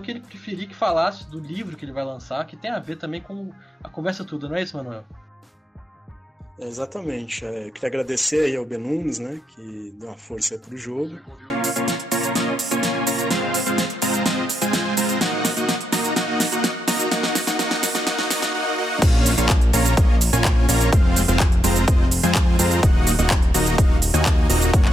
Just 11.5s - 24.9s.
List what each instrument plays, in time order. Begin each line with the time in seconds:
Already playing: supersaw synth A#3 C#4 F4 C#5 F5
11.64 open hi-hat, shaker
11.76 supersaw synth A#3 C#4 F4 C#5 F5, closed hi-hat, shaker
11.88 snare, closed hi-hat, shaker
12.00 closed hi-hat
12.11 supersaw synth A#3 C#4 F4 C#5 A#5, open hi-hat, shaker
12.23 closed hi-hat, shaker
12.35 supersaw synth A#3 C#4 F4 C#5 D#5, snare, closed hi-hat, shaker
12.59 open hi-hat, shaker
12.71 supersaw synth A#3 C#4 F4 C#5 G#5, closed hi-hat, shaker
12.83 snare, closed hi-hat, shaker
13.07 supersaw synth A#3 C#4 F4 C#5 A#5, open hi-hat, shaker
13.19 closed hi-hat, shaker
13.30 supersaw synth G#3 C4 F4 C5 F5, snare, closed hi-hat, shaker
13.54 open hi-hat, shaker
13.66 supersaw synth G#3 C4 F4 C5 F5, closed hi-hat, shaker
13.78 snare, closed hi-hat, shaker
13.90 closed hi-hat
14.02 supersaw synth G#3 C4 F4 C5 A#5, open hi-hat, shaker
14.14 closed hi-hat, shaker
14.26 supersaw synth G#3 C4 F4 C5 D#5, snare, closed hi-hat, shaker
14.49 open hi-hat, shaker
14.61 supersaw synth G#3 C4 F4 C5 G#5, closed hi-hat, shaker
14.73 snare, closed hi-hat, shaker
14.97 supersaw synth G#3 C4 F4 C5 A#5, open hi-hat, shaker
15.09 closed hi-hat, shaker
15.21 supersaw synth A#3 D#4 F#4 D#5 F#5, snare, closed hi-hat, shaker
15.45 snare, open hi-hat, shaker
15.57 supersaw synth A#3 D#4 F#4 D#5 F#5, closed hi-hat, shaker
15.69 snare, closed hi-hat, shaker
15.81 closed hi-hat
15.92 supersaw synth A#3 D#4 F#4 D#5 A#5, snare, open hi-hat, shaker
16.04 closed hi-hat, shaker
16.16 supersaw synth A#3 D#4 F#4 D#5 F#5, snare, closed hi-hat, shaker
16.40 snare, open hi-hat, shaker
16.52 supersaw synth A#3 D#4 F#4 D#5 F#5, closed hi-hat, shaker
16.64 snare, closed hi-hat, shaker
16.88 supersaw synth A#3 D#4 F#4 D#5 A#5, snare, open hi-hat, shaker
17.00 closed hi-hat, shaker
17.11 supersaw synth A#3 D#4 F#4 D#5 F#5, snare, closed hi-hat, shaker
17.23 snare
17.35 snare, open hi-hat, shaker
17.47 supersaw synth A#3 D#4 F#4 D#5 F#5, snare, closed hi-hat, shaker
17.59 supersaw synth A#3 D#4 F#4 D#5 F#5, snare, closed hi-hat, shaker
17.71 snare, closed hi-hat
17.83 snare, open hi-hat, shaker
17.95 supersaw synth A#3 D#4 F#4 D#5 F#5, snare, closed hi-hat, shaker
18.07 supersaw synth A#3 D#4 F#4 D#5 F#5, snare, closed hi-hat, shaker
18.19 snare
18.30 supersaw synth A#3 D#4 F#4 D#5 F#5, snare, open hi-hat, shaker
18.42 snare, closed hi-hat, shaker
18.54 supersaw synth A#3 D#4 F#4 D#5 F#5
18.78 supersaw synth A#3 D#4 F#4 D#5 F#5
19.02 analog synth bass A#1, supersaw synth A#3 C#4 F4 C#5 F5, kick, closed hi-hat, crash, shaker
19.26 open hi-hat, shaker
19.38 analog synth bass A#1, supersaw synth A#3 C#4 F4 C#5 F5, closed hi-hat, shaker
19.49 kick, clap, closed hi-hat, shaker
19.61 closed hi-hat
19.73 analog synth bass A#1, supersaw synth A#3 C#4 F4 C#5 A#5, open hi-hat, shaker
19.85 closed hi-hat, shaker
19.97 analog synth bass A#1, supersaw synth A#3 C#4 F4 C#5 D#5, kick, closed hi-hat, shaker
20.21 open hi-hat, shaker
20.33 analog synth bass A#1, supersaw synth A#3 C#4 F4 C#5 G#5, closed hi-hat, shaker
20.45 kick, clap, closed hi-hat, shaker
20.69 analog synth bass A#1, supersaw synth A#3 C#4 F4 C#5 A#5, open hi-hat, shaker
20.81 closed hi-hat, shaker
20.92 analog synth bass F1, supersaw synth G#3 C4 F4 C5 F5, kick, closed hi-hat, shaker
21.16 open hi-hat, shaker
21.28 analog synth bass F1, supersaw synth G#3 C4 F4 C5 F5, closed hi-hat, shaker
21.40 kick, clap, closed hi-hat, shaker
21.52 closed hi-hat
21.64 analog synth bass F1, supersaw synth G#3 C4 F4 C5 A#5, open hi-hat, shaker
21.76 closed hi-hat, shaker
21.88 supersaw synth G#3 C4 F4 C5 D#5, kick, closed hi-hat, shaker
22.11 open hi-hat, shaker
22.23 analog synth bass F2, supersaw synth G#3 C4 F4 C5 G#5, closed hi-hat, shaker
22.35 kick, clap, closed hi-hat, shaker
22.59 analog synth bass F2, supersaw synth G#3 C4 F4 C5 A#5, open hi-hat, shaker
22.71 closed hi-hat, shaker
22.83 analog synth bass D#1, supersaw synth A#3 D#4 F#4 D#5 F#5, kick, closed hi-hat, shaker
23.07 open hi-hat, shaker
23.19 analog synth bass D#1, supersaw synth A#3 D#4 F#4 D#5 F#5, closed hi-hat, shaker
23.30 kick, clap, closed hi-hat, shaker
23.42 closed hi-hat
23.54 analog synth bass D#1, supersaw synth A#3 D#4 F#4 D#5 A#5, open hi-hat, shaker
23.66 closed hi-hat, shaker
23.78 analog synth bass D#1, supersaw synth A#3 D#4 F#4 D#5 F5, kick, closed hi-hat, shaker
24.02 open hi-hat, shaker
24.14 analog synth bass D#2, supersaw synth A#3 D#4 F#4 D#5 G#5, closed hi-hat, shaker
24.26 kick, clap, closed hi-hat, shaker
24.50 analog synth bass D#1, supersaw synth A#3 D#4 F#4 D#5 A#5, open hi-hat, shaker
24.62 closed hi-hat, shaker
24.73 analog synth bass F#1, supersaw synth A#3 C#4 F#4 C#5 F#5, kick, closed hi-hat, shaker
24.85 clap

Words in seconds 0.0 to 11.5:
que ele preferia que falasse do livro que ele vai lançar, que tem a ver também com a conversa tudo, não é isso, Emanuel? É, exatamente. É, queria agradecer aí ao Benunes, né, que deu uma força para o jogo.